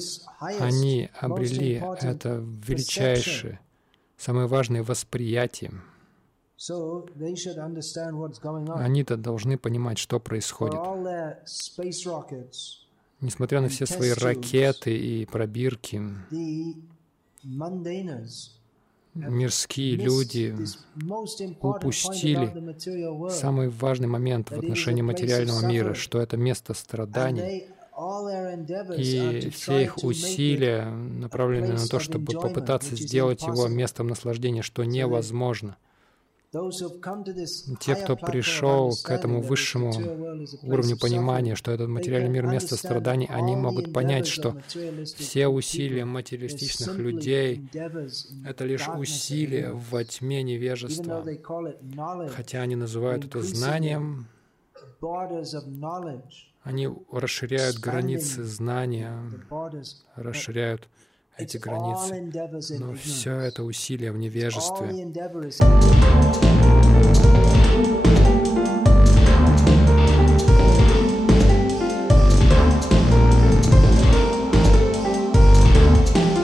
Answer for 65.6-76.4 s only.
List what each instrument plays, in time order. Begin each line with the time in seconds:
Already playing: supersaw synth G3 A3 A#3, ambient pad A5
65.61 wobble bass G1, grand piano D5, kick, closed hi-hat
65.82 closed hi-hat, shaker
65.85 closed hi-hat
65.88 closed hi-hat
65.92 distorted electric guitar A#3 D4 G4 A4, kick
66.02 detuned saw bass D2, grand piano C5, closed hi-hat
66.22 closed hi-hat
66.33 shaker
66.42 wobble bass A1, grand piano C5, snare, closed hi-hat
66.53 wobble bass A#1
66.63 grand piano A#4, closed hi-hat
66.83 closed hi-hat
66.94 grand piano A4
67.03 closed hi-hat
67.14 shaker
67.23 wobble bass G1, grand piano A#4, kick, closed hi-hat
67.35 detuned saw bass A1
67.44 closed hi-hat
67.47 closed hi-hat
67.51 distorted electric guitar A4, closed hi-hat
67.55 distorted electric guitar A#3 D4 G4, kick
67.64 grand piano A4, closed hi-hat
67.84 closed hi-hat
68.04 wobble bass A1, grand piano A4, snare, closed hi-hat
68.16 detuned saw bass G1, shaker
68.25 grand piano G4, closed hi-hat
68.45 closed hi-hat
68.56 grand piano F4
68.65 closed hi-hat
68.86 wobble bass G1, grand piano D5, kick, closed hi-hat
69.06 closed hi-hat, shaker
69.10 closed hi-hat
69.13 distorted electric guitar A4, closed hi-hat
69.17 distorted electric guitar A#3 D4 G4, kick
69.26 detuned saw bass D2, grand piano C5, closed hi-hat
69.46 wobble bass D2, closed hi-hat
69.58 shaker
69.67 wobble bass D2, grand piano C5, snare, closed hi-hat
69.87 grand piano A#4, closed hi-hat
69.98 distorted electric guitar A#3 D4 G4 A4
70.07 wobble bass D2, closed hi-hat
70.18 grand piano G4
70.28 closed hi-hat
70.39 closed hi-hat, shaker
70.48 wobble bass G1, supersaw synth C4, grand piano A#4, kick, closed hi-hat, crash
70.59 detuned saw bass A1
70.68 closed hi-hat
70.72 closed hi-hat
70.75 distorted electric guitar A4, closed hi-hat
70.79 distorted electric guitar A#3 D4 G4, kick
70.88 grand piano A4, closed hi-hat, crash
71.09 closed hi-hat
71.29 wobble bass A1, grand piano A4, snare, closed hi-hat, crash
71.40 detuned saw bass G1, shaker
71.49 grand piano G4, closed hi-hat
71.69 closed hi-hat, crash
71.81 grand piano F4
71.90 closed hi-hat
72.10 wobble bass G1, grand piano D5, kick, closed hi-hat, crash
72.30 closed hi-hat, shaker
72.34 closed hi-hat
72.37 distorted electric guitar A4, closed hi-hat
72.41 distorted electric guitar A#3 D4 G4, kick
72.51 detuned saw bass D2, grand piano C5, closed hi-hat, crash
72.71 closed hi-hat
72.82 shaker
72.91 wobble bass A1, grand piano C5, snare, closed hi-hat, crash
73.02 wobble bass A#1
73.11 grand piano A#4, closed hi-hat
73.32 closed hi-hat, crash
73.43 grand piano A4
73.52 closed hi-hat
73.63 shaker
73.72 wobble bass G1, grand piano C5, kick, closed hi-hat, crash
73.83 detuned saw bass A1
73.92 closed hi-hat
73.96 closed hi-hat
73.99 closed hi-hat
74.03 distorted electric guitar A#3 D4 G4 A4, kick
74.13 grand piano A#4, closed hi-hat, crash
74.33 closed hi-hat
74.53 wobble bass A1, grand piano A#4, snare, closed hi-hat, crash
74.64 detuned saw bass G1, shaker
74.73 grand piano A4, closed hi-hat
74.94 closed hi-hat, crash
75.05 grand piano G4
75.14 closed hi-hat
75.34 wobble bass G1, grand piano A#4, kick, closed hi-hat, crash
75.55 closed hi-hat, shaker
75.58 closed hi-hat
75.61 distorted electric guitar A4, closed hi-hat
75.66 distorted electric guitar A#3 D4 G4, kick
75.75 detuned saw bass D2, grand piano A4, closed hi-hat, crash
75.95 kick, closed hi-hat
76.06 shaker
76.15 grand piano G4, snare, closed hi-hat, crash
76.36 grand piano F4, closed hi-hat